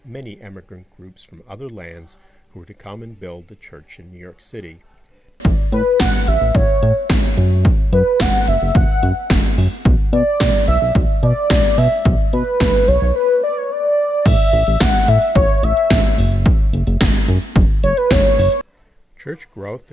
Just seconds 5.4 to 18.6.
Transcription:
<<
  \new Staff \with { instrumentName = "Soft synth lead" } { \time 4/4 \key b \minor \tempo 4 = 109 r8 b'8 fis''8 e''8 cis''4 r4 | r8 b'8 fis''8 e''8 fis''4 r4 | r8 d''4 e''8 r8 d''4 e''8 | r8 b'4 cis''8 b'8 d''16 cis''16 d''4 |
e''4 fis''8 e''8 cis''8 e''4 r8 | r2 r8 cis''16 b'16 cis''4 | }
  \new Staff \with { instrumentName = "Analog synth bass" } { \clef bass \time 4/4 \key b \minor a,,16 r16 a,16 r16 a,,16 r16 a,,16 a,,16 a,,16 r16 a,16 r16 a,,16 r16 fis,8~ | fis,16 r16 fis,16 r16 fis,,16 r16 fis,,16 fis,,16 fis,,16 r16 fis,16 r16 fis,,16 r16 fis,16 r16 | b,,16 r16 b,16 r16 b,,16 r16 b,,16 b,,16 b,,16 r16 b,16 r16 b,,16 r16 b,16 r16 | b,,16 r16 b,16 r16 b,,16 r16 b,,16 b,,16 r2 |
a,,16 r16 a,,16 a,,16 a,,16 r16 a,16 r16 a,,16 r16 a,,16 r16 a,,16 r16 fis,,8~ | fis,,16 r16 fis,,16 fis,,16 fis,,16 r16 fis,16 r16 fis,,16 r16 fis,,16 r16 fis,,16 r16 fis,,16 r16 | }
  \new DrumStaff \with { instrumentName = "Drums" } \drummode { \time 4/4 <hh bd>8 hh8 <hh bd sn>8 hh8 <hh bd>8 hh8 <hh bd sn>8 hh8 | <hh bd>8 hh8 <hh bd sn>8 hh8 <hh bd>8 hh8 <hh bd sn>8 hho8 | <hh bd>8 hh8 <hh bd sn>8 hh8 <hh bd>8 hh8 <hh bd sn>8 hho8 | <hh bd>8 hh8 <hh bd sn>8 hh8 r4 r4 |
<cymc hh bd>8 hh16 hh16 <hh bd sn>8 hh16 hh16 <hh bd>8 hh16 hh16 <hh bd sn>8 hho16 hh16 | <hh bd>8 hh16 hh16 <hh bd sn>8 hh16 hh16 <hh bd>8 hh16 hh16 <hh bd sn>8 hho16 hh16 | }
>>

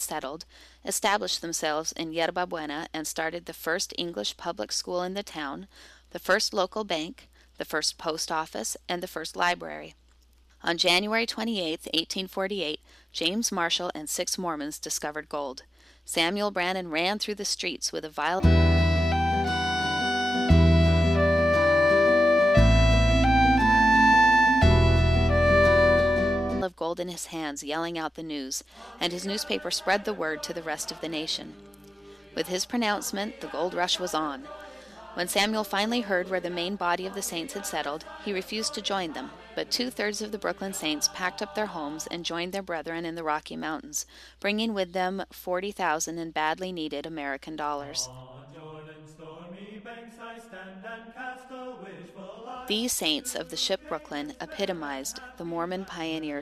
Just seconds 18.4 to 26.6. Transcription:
<<
  \new Staff \with { instrumentName = "Fiddle" } { \time 6/8 \key e \minor \tempo 4. = 58 e''4 g''8 fis''4. | e''4 d''2 | e''4 g''8 a''4. | e''4 d''4. r8 | }
  \new Staff \with { instrumentName = "Steel-string acoustic guitar" } { \time 6/8 \key e \minor <d e g b e'>8 <d g b e'>16 <g b e'>8 <g b e'>16 <d e g b e'>8 <d g b e'>16 <g b e'>8 <g b e'>16 | <d e g b e'>8 <d g b e'>16 <g b e'>8 <g b e'>16 <d e g b e'>8 <d g b e'>16 <g b e'>8 <g b e'>16 | <a, a b c' e'>8 <a b c' e'>16 <b c' e'>8 <b c' e'>16 <a, a b c' e'>8 <a b c' e'>16 <b c' e'>8 <b c' e'>16 | <e, e g b e' fis'>8 <g b e' fis'>16 <g b e' fis'>8 <g b e' fis'>16 <e, e g b e' fis'>8 <g b e' fis'>16 <g b e' fis'>8 <g b e' fis'>16 | }
  \new Staff \with { instrumentName = "Fretless electric bass" } { \clef bass \time 6/8 \key e \minor e,2. | e,2. | a,,2. | e,,2. | }
>>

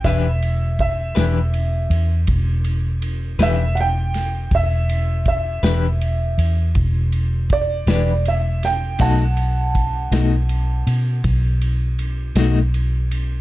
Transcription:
<<
  \new Staff \with { instrumentName = "Upright piano" } { \time 12/8 \key e \minor \tempo 4. = 54 e''4 e''2 r4. e''8 <fis'' g''>4 | e''4 e''2 r4 d''4 e''8 g''8 | <fis'' a''>2. r2. | }
  \new Staff \with { instrumentName = "Clean electric guitar" } { \time 12/8 \key e \minor <e d' g' b'>8 r4 <e d' g' b'>8 r2 r8 <e d' g' b'>8 r4 | r4. <e d' g' b'>8 r2 r8 <e d' g' b'>8 r4 | <b, a dis' fis'>8 r4 <b, a dis' fis'>8 r2 r8 <b, a dis' fis'>8 r4 | }
  \new Staff \with { instrumentName = "Fingered electric bass" } { \clef bass \time 12/8 \key e \minor e,,4. e,,4 e,8 e,,4. e,,4. | e,,4. e,,4 e,8 e,,4. e,,4. | b,,4. b,,4 b,8 b,,4. b,,4. | }
  \new DrumStaff \with { instrumentName = "Drums" } \drummode { \time 12/8 <bd cymr>8 cymr8 <bd cymr>8 <cymr sn>8 cymr8 cymr8 <bd cymr>8 cymr8 cymr8 <cymr sn>8 cymr8 <cymr sn>8 | <bd cymr>8 cymr8 <bd cymr>8 <cymr sn>8 cymr8 cymr8 <bd cymr>8 cymr8 <bd cymr>8 <cymr sn>8 cymr8 <cymr sn>8 | <bd cymr>8 cymr8 <bd cymr>8 <cymr sn>8 cymr8 cymr8 <bd cymr>8 cymr8 cymr8 <cymr sn>8 cymr8 cymr8 | }
>>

